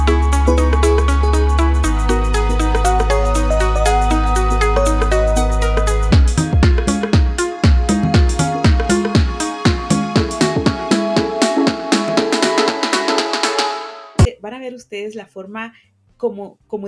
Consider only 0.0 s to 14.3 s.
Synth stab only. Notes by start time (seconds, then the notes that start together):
0.07 B3 D#4 E4 G#4
0.47 B3 D#4 E4 G#4
2.09 B3 D#4 F#4 A#4
2.49 B3 D#4 F#4 A#4
4.10 B3 D#4 F#4 A#4
4.51 B3 D#4 F#4 A#4
5.36 B3 D#4 F#4 A#4
6.12 F4 F#4 A#4
6.52 C#4 F4 F#4 A#4
8.14 C#4 F4 F#4 A#4
8.54 C#4 F4 F#4 A#4
10.15 C#4 E4 G#4 A4
10.55 C#4 E4 G#4 A4
11.16 C#4 E4 G#4 A4
11.56 C#4 E4 G#4 A4
12.17 C#4 E4 G#4 A4
12.57 C#4 E4 G#4 A4
12.67 C#4 G#4 A4
13.08 C#4 E4 G#4 A4
13.18 C#4 E4 G#4 A4
13.43 C#4 E4 G#4 A4
14.19 A#3 C#4 F4 F#4